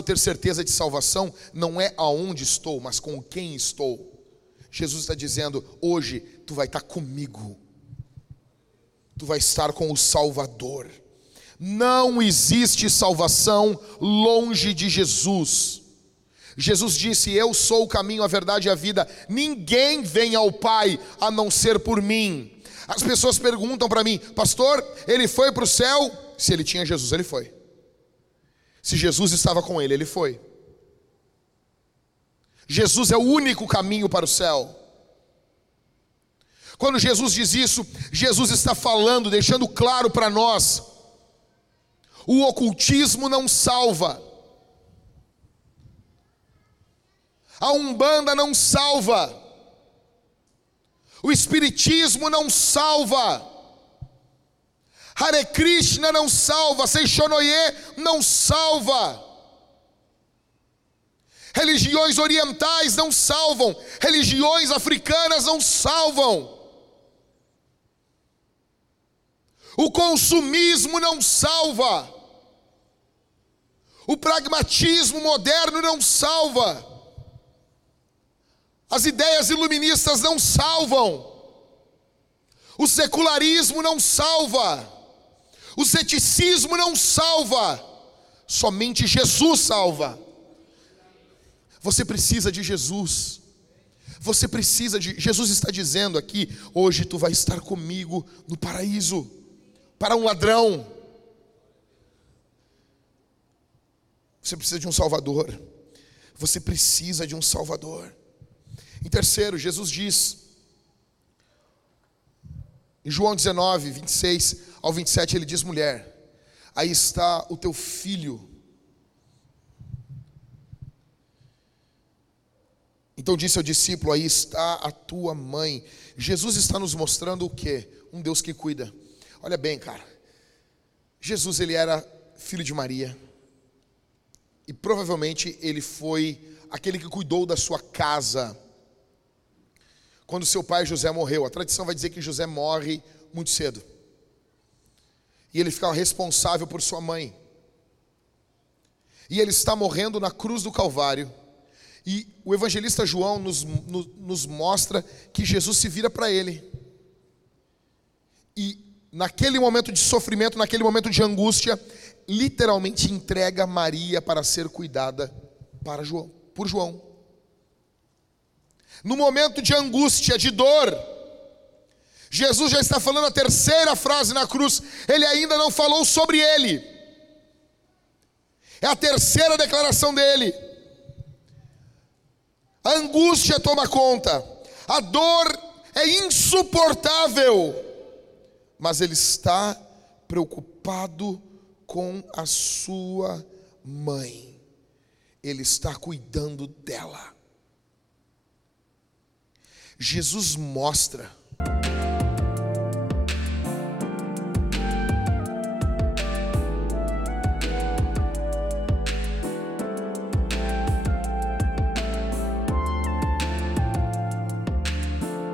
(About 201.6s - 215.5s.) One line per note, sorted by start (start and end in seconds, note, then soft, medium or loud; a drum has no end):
201.60 201.84 D3 medium
201.60 203.98 D3 medium
201.60 201.84 F3 medium
201.60 201.85 A3 medium
201.60 203.98 A3 medium
201.60 201.85 C4 medium
201.60 203.98 C4 medium
201.60 203.66 F4 medium
201.60 206.50 F4 medium
201.60 203.98 D5 medium
201.60 202.41 F5 loud
201.66 202.18 D2 loud
201.66 kick medium
201.66 closed hi-hat medium
201.83 202.71 D3 medium
201.83 202.71 F3 medium
201.83 202.71 A3 medium
201.83 202.72 C4 medium
201.83 202.72 G4 medium
201.83 clap loud
201.83 closed hi-hat medium
202.02 closed hi-hat soft
202.20 203.07 A2 loud
202.20 kick loud
202.20 closed hi-hat medium
202.38 203.65 D5 medium
202.38 kick loud
202.38 closed hi-hat medium
202.57 closed hi-hat medium
202.75 closed hi-hat medium
202.93 closed hi-hat medium
203.10 203.63 D2 loud
203.10 kick loud
203.30 clap loud
203.46 closed hi-hat soft
203.64 203.86 D3 medium
203.64 203.86 F3 medium
203.64 203.87 A3 medium
203.64 203.87 C4 medium
203.64 203.87 F4 medium
203.64 open hi-hat medium
204.00 204.44 F3 medium
204.00 204.44 G3 medium
204.00 206.51 G3 medium
204.00 206.51 A#3 medium
204.00 204.44 A#3 medium
204.00 204.45 D4 medium
204.00 204.45 G4 loud
204.00 206.51 A4 medium
204.00 206.51 G5 medium
204.00 closed hi-hat medium
204.19 closed hi-hat soft
204.37 closed hi-hat medium
204.55 205.07 G1 loud
204.55 kick medium
204.55 closed hi-hat medium
204.72 205.60 F3 medium
204.72 205.60 G3 medium
204.72 205.60 A#3 medium
204.72 205.61 D4 medium
204.72 205.61 A4 medium
204.72 205.29 G5 loud
204.72 clap loud
204.72 closed hi-hat medium
204.91 closed hi-hat soft
205.09 205.44 G2 loud
205.09 kick loud
205.09 closed hi-hat medium
205.26 205.41 F5 loud
205.26 kick loud
205.26 closed hi-hat medium
205.39 205.48 D#5 medium
205.46 206.18 E5 loud
205.46 closed hi-hat medium
205.64 closed hi-hat medium
205.81 206.51 G1 loud
205.81 kick medium
205.81 closed hi-hat medium
205.99 kick loud
206.18 206.69 D5 loud
206.18 clap loud
206.35 closed hi-hat medium
206.53 207.41 G#1 loud
206.53 207.40 E3 medium
206.53 209.76 G#3 medium
206.53 207.40 G#3 medium
206.53 207.41 B3 medium
206.53 207.41 D4 medium
206.53 209.76 G#4 medium
206.53 207.41 G#4 medium
206.53 209.75 B4 medium
206.53 209.76 D5 medium
206.53 209.76 F#5 medium
206.53 kick loud
206.53 open hi-hat medium
206.90 207.29 E5 loud
206.90 closed hi-hat medium
207.08 closed hi-hat soft
207.26 208.19 F#5 loud
207.26 closed hi-hat medium
207.43 207.96 G#1 loud
207.43 kick medium
207.43 closed hi-hat medium
207.61 208.49 E3 medium
207.61 208.49 G#3 medium
207.61 208.50 B3 medium
207.61 208.50 D4 medium
207.61 207.69 A#4 medium
207.61 clap loud
207.61 closed hi-hat medium
207.70 208.53 B4 medium
207.80 closed hi-hat soft
207.98 208.85 G#1 loud
207.98 kick loud
207.98 closed hi-hat medium
208.15 209.44 D5 medium
208.15 kick loud
208.15 closed hi-hat medium
208.35 closed hi-hat medium
208.53 closed hi-hat medium
208.71 closed hi-hat medium
208.89 209.41 G#1 loud
208.89 kick loud
209.08 clap loud
209.24 closed hi-hat medium
209.43 209.65 E3 medium
209.43 209.65 G#3 medium
209.43 209.65 B3 medium
209.43 209.65 D4 medium
209.43 209.65 F#4 medium
209.43 open hi-hat medium
209.78 210.22 G3 medium
209.78 210.23 A3 medium
209.78 212.65 A3 medium
209.78 210.23 C4 medium
209.78 210.23 E4 medium
209.78 211.94 A4 medium
209.78 210.23 A4 loud
209.78 211.94 C5 medium
209.78 211.94 E5 medium
209.78 211.94 G5 medium
209.78 closed hi-hat medium
209.97 closed hi-hat soft
210.15 closed hi-hat medium
210.33 210.85 A1 loud
210.33 kick medium
210.33 closed hi-hat medium
210.51 211.38 G3 medium
210.51 211.38 A3 medium
210.51 211.39 C4 medium
210.51 211.39 E4 medium
210.51 211.39 A4 medium
210.51 211.09 G5 medium
210.51 clap loud
210.51 closed hi-hat medium
210.69 closed hi-hat soft
210.87 211.57 A1 loud
210.87 kick loud
210.87 open hi-hat medium
211.05 211.26 F5 medium
211.05 kick loud
211.05 closed hi-hat medium
211.24 211.99 G5 loud
211.24 closed hi-hat medium
211.42 closed hi-hat medium
211.60 212.64 A1 loud
211.60 kick medium
211.60 closed hi-hat medium
211.78 kick loud
211.95 212.24 G3 medium
211.95 212.25 A3 medium
211.95 212.25 C#4 medium
211.95 212.25 E4 medium
211.95 212.67 A4 medium
211.95 212.25 A4 medium
211.95 212.67 C#5 medium
211.95 212.51 E5 loud
211.95 212.67 G5 medium
211.95 clap loud
212.14 closed hi-hat medium
212.31 212.53 G3 medium
212.31 212.54 A3 medium
212.31 212.54 C#4 medium
212.31 212.54 E4 medium
212.31 212.55 G4 medium
212.31 open hi-hat medium
212.68 213.20 D2 loud
212.68 215.54 D3 medium
212.68 213.12 F3 medium
212.68 213.12 A3 medium
212.68 213.12 C4 medium
212.68 215.54 D4 medium
212.68 213.12 D4 medium
212.68 213.12 A4 medium
212.68 215.54 C5 medium
212.68 215.54 F5 medium
212.68 213.08 C6 loud
212.68 kick loud
212.68 closed hi-hat medium
212.86 closed hi-hat soft
213.04 213.80 A5 loud
213.04 closed hi-hat medium
213.22 213.75 D2 loud
213.22 kick medium
213.22 closed hi-hat medium
213.40 214.27 F3 medium
213.40 214.28 A3 medium
213.40 214.28 C4 medium
213.40 214.28 D4 medium
213.40 213.48 E4 medium
213.40 clap loud
213.40 closed hi-hat medium
213.49 214.32 F4 medium
213.58 closed hi-hat soft
213.76 214.64 A2 loud
213.76 213.97 G5 medium
213.76 kick loud
213.76 closed hi-hat medium
213.94 214.68 F5 medium
213.94 kick loud
213.94 closed hi-hat medium
214.13 closed hi-hat medium
214.31 closed hi-hat medium
214.49 closed hi-hat medium
214.67 215.19 D2 loud
214.67 kick medium
214.86 clap loud
215.03 closed hi-hat medium
215.21 215.43 F3 medium
215.21 215.43 A3 medium
215.21 215.43 C4 medium
215.21 215.44 D4 medium
215.21 215.44 A4 medium
215.21 open hi-hat medium